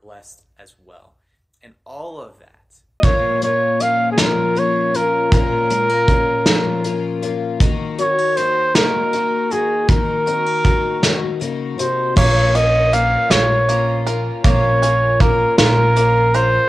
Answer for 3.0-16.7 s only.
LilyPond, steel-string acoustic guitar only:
\new Staff \with { instrumentName = "Steel-string acoustic guitar" } { \time 6/8 \key bes \minor \tempo 4. = 53 << { r8 bes8 des'4 des'8 f'8~ | f'8 aes16 bes16 des'4 des'8 f'8 | r8 c'16 ees'16 ges'4 ges'8 ges'8 | r8 c'16 ees'16 ges'2 |
r2. | r2. | } \\ { bes,4. f4. | bes,4. f4. | ees4. bes4. | ees4. ees8 des8 c8 |
r2. | r2. | } >> }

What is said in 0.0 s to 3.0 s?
blessed as well. And all of that,